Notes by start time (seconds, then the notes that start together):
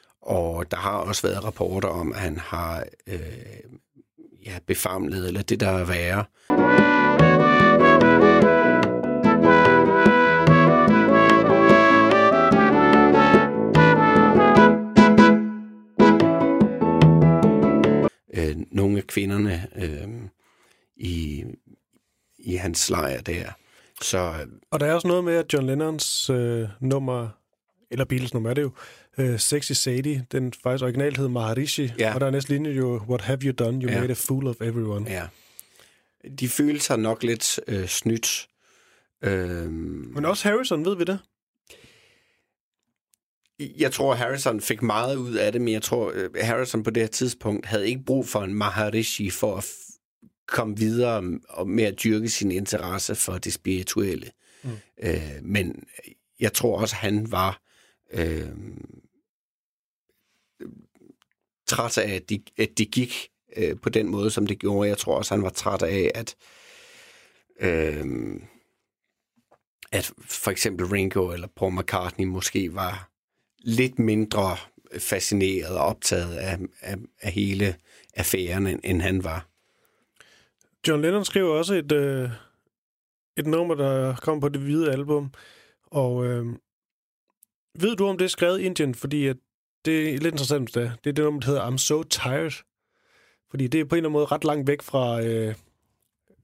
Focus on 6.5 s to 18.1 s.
Already playing: B1 F#3 F#4 F#5
6.57 F#3 B3 D4 F#4 B4, high bongo, high conga
6.77 F#3 B3 D4 F#4 B4 D5, high bongo, high conga
6.98 D2, high conga
7.18 B3 F#4 B4 C#5 D5, muted nylon-string guitar stroke, high bongo, high conga, low conga
7.38 B3 F#4 B4 D5, high bongo, high conga
7.59 E2 F#3 B3 D4 F#4, high bongo, low bongo, high conga
7.78 F#3 B3 D4 E4 F#4 B4 C#5 E5, high bongo
7.99 B2 E3 G#3 B3 E4 B4, high bongo, high conga
8.19 E3 G#3 B3 E4 F#4 G#4 D5 G#5, high bongo, high conga
8.40 E3 G#3 B3 E4 B4 E5, high bongo, high conga
8.62 B1 B3 B4 E5
8.82 muted nylon-string guitar stroke, high bongo, high conga
9.03 D2 B3 B4 E5, high bongo, high conga
9.23 E2 E3 G#3 B3 E4 A4, high bongo, low bongo, high conga
9.42 E3 G3 G#3 B3 E4 G4 B4 G5, high bongo, high conga
9.64 B2 E3 G3 B3 E4 G4 G5, high bongo, high conga
9.85 E3 G3 B3 E4 B4, high bongo, high conga
10.05 E3 G3 B3 E4 B4 E5, high bongo, high conga
10.25 E2, high conga
10.46 B3 E4 B4 C#5 E5, muted nylon-string guitar stroke, high bongo, high conga, low conga
10.67 B3 F#4 B4 D5 E5, high bongo, high conga
10.87 A1 E3 G3 B3 E4 B4, high bongo, low bongo, high conga
11.08 E3 G3 B3 C#4 E4 C#5 E5, high bongo
11.28 E3 G3 C#4 E4, high bongo, high conga
11.43 F#4 D5
11.49 G3 C#4 E4 G4 C#5 G5, high bongo, high conga
11.69 E3 G3 C#4 C#5 E5, high bongo, high conga
11.89 A2 C#4 C#5 E5
12.10 G4 D5, muted nylon-string guitar stroke, high bongo, high conga
12.31 E2 C#4 G4 C#5 E5, high bongo, high conga
12.51 D2 E3 G3 C#4 E4 G4, high bongo, low bongo, high conga
12.71 F#3 G3 C#4 D4 E4 F#4 A4 F#5, high bongo, high conga
12.91 D3 F#3 A3 B3 F#4 F#5, high bongo, high conga
13.12 A3 B3 C#4 F#4 A4, high bongo, high conga
13.33 D3 A3 B3 F#4 A4 B4, high bongo, high conga
13.54 A1, high conga
13.73 A3 D4 A4 B4, muted nylon-string guitar stroke, high bongo, high conga, low conga
13.95 A3 D4 A4 B4, high bongo, high conga
14.14 E1 D3 A3 B3 F#4, high bongo, low bongo, high conga
14.35 A3 B3 F#4 G#4 B4 E5, high bongo, high conga
14.55 E2 G#3 B3 E4 G#4 B4, high bongo, high conga
14.96 E2 G#3 B3 E4 G#4 B4, high bongo, high conga
15.16 E2 G#3 B3 E4 G#4 B4, high bongo, high conga
15.99 E2 G#3 B3 E4 G#4 B4, high bongo, high conga
16.20 E3 B3 C#4 E4 E5, high bongo, high conga
16.40 B3 C#4 E4 B4 B5, high bongo, high conga
16.60 E3 B3 C#4 E4, high bongo, high conga
16.81 E2 A3 A4 A5, high conga
17.01 muted nylon-string guitar stroke, high bongo, high conga, low conga
17.21 E3 E4 E5, high bongo, high conga, low conga
17.42 D2 E3 A3 B3 C#4 E4 A4 A5, high bongo, low bongo, high conga
17.62 B3 C#4 E4 E5 E6, high bongo, high conga
17.83 D3 F#3 A3 D4 E4, high bongo, high conga
18.02 F#3 A3 D4 E4 D5 D6, high bongo, high conga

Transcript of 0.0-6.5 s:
Og der har også været rapporter om, at han har øh, ja, befamlet, eller det der er værre,